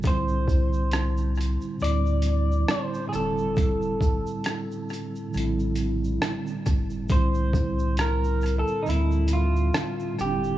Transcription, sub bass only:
X:1
M:4/4
L:1/16
Q:"Swing 16ths" 1/4=68
K:Dm
V:1 name="Sub bass" clef=bass
C,,6- C,, z D,,4 z2 F,,,2 | F,,,2 G,,, z4 z B,,,4 z2 G,,,2 | C,,6- C,, z D,,4 z2 F,,,2 |]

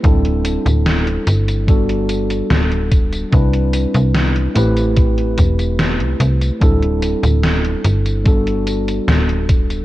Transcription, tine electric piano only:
X:1
M:4/4
L:1/8
Q:1/4=73
K:G
V:1 name="Tine electric piano"
[G,CDEA]4 [G,B,DFA]4 | [G,CDEB]3 [A,CEGB]4- [A,CEGB] | [G,CDEA]4 [G,B,DFA]4 |]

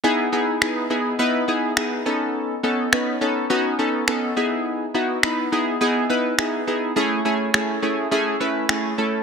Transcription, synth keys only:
X:1
M:4/4
L:1/8
Q:1/4=104
K:E
V:1 name="Synth keys"
[B,DEG] [B,DEG] [B,DEG] [B,DEG] [B,DEB] [B,DEG] [B,DEG] [B,CDA]- | [B,CDA] [B,CDA] [B,CDB] [B,CDA] [B,CDF] [B,CDA] [B,CDA] [B,DEG]- | [B,DEG] [B,DEF] [B,DEB] [B,DEG] [B,DEG] [B,DEB] [B,DEG] [B,DEG] | [A,CEG] [A,CEG] [A,CEG] [A,CEG] [A,CEG] [A,CEB] [A,CEG] [A,CEA] |]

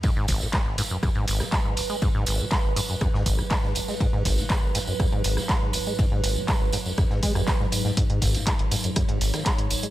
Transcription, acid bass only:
X:1
M:4/4
L:1/16
Q:1/4=121
K:G#m
V:1 name="Acid bass" clef=bass
G,, G,, G,,, B,, G, G,,, G,, F,, F,, G,, G,,, D, G, G,, G,,, G, | G,, G,, G,,, B,, G, G,,, G,, F,, F,, G,, G,,, D, G, G,, G,,, G, | G,, G,, G,,, B,, G, G,,, G,, F,, F,, G,, G,,, D, G, G,, G,,, G, | G,, G,, G,,, B,, G, G,,, G,, F,, F,, G,, G, F,, G, G,, G,, G,, |
G,, G,, G,,, B,, G, G,,, G,, F,, F,, G,, G,,, D, G, G,, G,,, G, |]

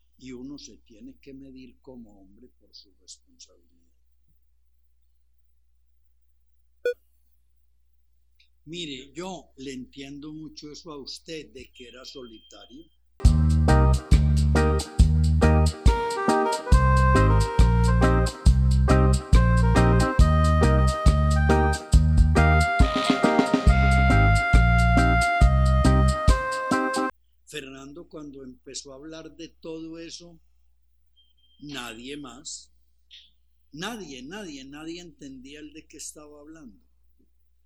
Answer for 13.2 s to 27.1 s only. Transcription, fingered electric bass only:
X:1
M:4/4
L:1/16
Q:"Swing 16ths" 1/4=69
K:Cm
V:1 name="Fingered electric bass" clef=bass
E,,2 C,, z D,,3 z E,,2 E,, z4 z | C,,2 A,,, z B,,,3 z C,,2 C,, z B,,,2 B,,, z | E,,2 C,, z D,,3 z E,,2 E,, z4 z | C,,2 A,,, z B,,,3 z C,,2 C,, z4 z |]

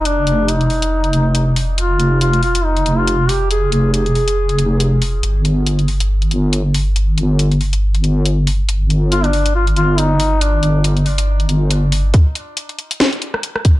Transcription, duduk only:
X:1
M:4/4
L:1/16
Q:"Swing 16ths" 1/4=139
K:Gphr
V:1 name="Duduk"
D4 E8- E2 z2 | F4 F2 F2 E3 F3 G2 | A2 A2 A8- A2 z2 | z16 |
z16 | z4 F D3 F2 F2 E4 | D4 z12 | z16 |]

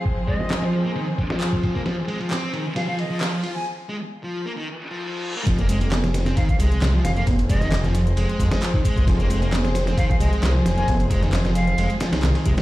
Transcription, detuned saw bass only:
X:1
M:4/4
L:1/16
Q:1/4=133
K:Fm
V:1 name="Detuned saw bass" clef=bass
z16 | z16 | z16 | F,,,8 z2 C,, C,, C,,2 F,,,2 |
F,,,8 F,,, z F,, z4 C,, | F,,,8 z2 C,, C,, C,,2 F,,,2 | F,,,8 F,,, z2 C,, C,, z C,, z |]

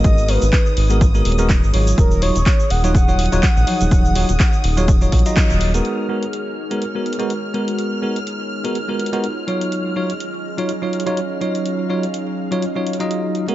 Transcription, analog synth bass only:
X:1
M:4/4
L:1/16
Q:"Swing 16ths" 1/4=124
K:G#dor
V:1 name="Analog synth bass" clef=bass
G,,,3 G,,, z2 G,,,4 D,,,3 G,,, G,,,2 | D,,,3 D,,, z2 D,,,4- D,,, D,,, z A,,, z D,,, | D,,,3 D,,, z2 D,,,4 A,,, z2 D,,,3 | z16 |
z16 | z16 | z16 |]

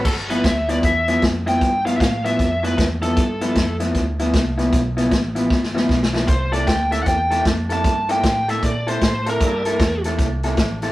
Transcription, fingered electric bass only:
X:1
M:4/4
L:1/8
Q:"Swing" 1/4=154
K:Gmix
V:1 name="Fingered electric bass" clef=bass
G,,,2 D,,2 E,,2 F,,2 | G,,2 A,,2 F,,2 E,,2 | G,,2 F,,2 D,,2 C,,2 | B,,,2 A,,,2 G,,,2 B,,,2 |
C,,2 D,,2 E,,2 F,,2 | G,,2 A,,2 _B,,2 A,,2 | G,,2 E,,2 C,,2 A,,,2 |]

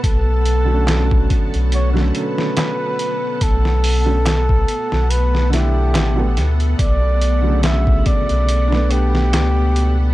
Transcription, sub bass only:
X:1
M:4/4
L:1/16
Q:"Swing 16ths" 1/4=71
K:Bm
V:1 name="Sub bass" clef=bass
B,,,6 z B,,,3 z6 | B,,,6 z B,,,4- B,,, A,,,2 D,,2 | B,,,6 z B,,,4- B,,, C,,4 |]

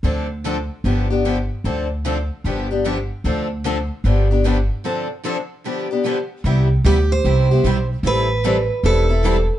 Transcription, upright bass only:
X:1
M:4/4
L:1/8
Q:"Swing" 1/4=150
K:C
V:1 name="Upright bass" clef=bass
D,,4 G,,,4 | D,,4 G,,,4 | D,,4 G,,,4 | z8 |
C,,2 D,,2 C,,2 B,,,2 | A,,,4 E,,,4 |]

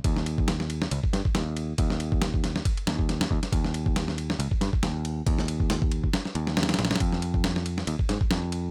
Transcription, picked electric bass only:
X:1
M:4/4
L:1/8
Q:"Swing 16ths" 1/4=138
K:Ebmix
V:1 name="Picked electric bass" clef=bass
E,,4 D,, G,, E,,2 | E,,4 z E,,2 E,, | E,,4 D,, G,, E,,2 | E,,4 z E,,2 B,,, |
F,,4 E,, A,, F,,2 |]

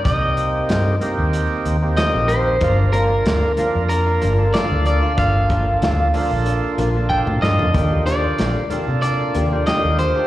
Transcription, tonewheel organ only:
X:1
M:4/4
L:1/16
Q:"Swing 16ths" 1/4=94
K:Gm
V:1 name="Tonewheel organ"
[B,CEG]6 [B,CEG]4- [B,CEG] [B,CEG]4- [B,CEG] | [B,DFB]6 [B,DFB]4- [B,DFB] [B,DFA]4- [B,DFA] | [B,DFA]6 [B,DFA]4- [B,DFA] [B,DFA]4- [B,DFA] | [D,B,FG]6 [B,DFA]4- [B,DFA] [D,B,FG]4- [D,B,FG] |]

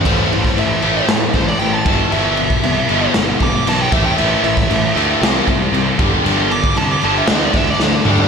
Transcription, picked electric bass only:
X:1
M:4/4
L:1/8
Q:1/4=116
K:Am
V:1 name="Picked electric bass" clef=bass
A,,, A,,, A,,, A,,, A,, A,,, A,,, G,,, | G,,,2 C,, G,,, G,,, G,,, B,,, A,,, | A,,, A,,, A,,, D,, C,, C,, C,, G,,, | G,,,2 C,, G,,, D,, D,, D,, D,, |]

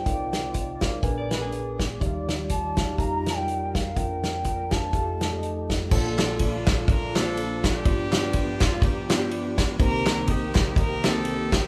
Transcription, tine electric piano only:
X:1
M:4/4
L:1/16
Q:"Swing" 1/4=123
K:Bb
V:1 name="Tine electric piano"
[EBdf]4 z2 [EBdf]2 [DB_c_a]2 z [_D=DBca]3 z2 | [EGd=ef]4 z2 [_EGdf]2 [EGBf]2 z [EGBd]3 z2 | [_D=DFBf]4 z2 [DFBf]2 [EGAf]2 z [EGAde]3 z2 | [B,DFA_d=d]4- [B,DFA_d=d] z4 z [B,CDFAc]4 z2 |
[B,=B,DFGd]4- [_B,=B,DFGd] z4 z [B,DFGd]4 z2 | [B,CEGc]4- [B,CEGc] z4 z [B,CEGc]4 z2 |]
V:2 name="Tine electric piano" clef=bass
[C,,C,]8 [B,,,B,,]8 | [E,,E,]8 F,,8 | F,,8 F,,8 | [B,,,B,,]16 |
G,,16 | [C,,C,]16 |]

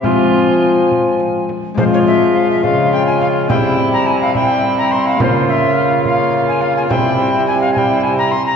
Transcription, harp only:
X:1
M:6/8
L:1/8
Q:3/8=70
K:Fm
V:1 name="Harp"
[A,CF]6 | [A,CF]6 | [C=E]6 | [B,F]6 |
[=Ec]6 |]
V:2 name="Harp" clef=bass
F,6 | F,3 D,3 | C,6 | D,6 |
C,6 |]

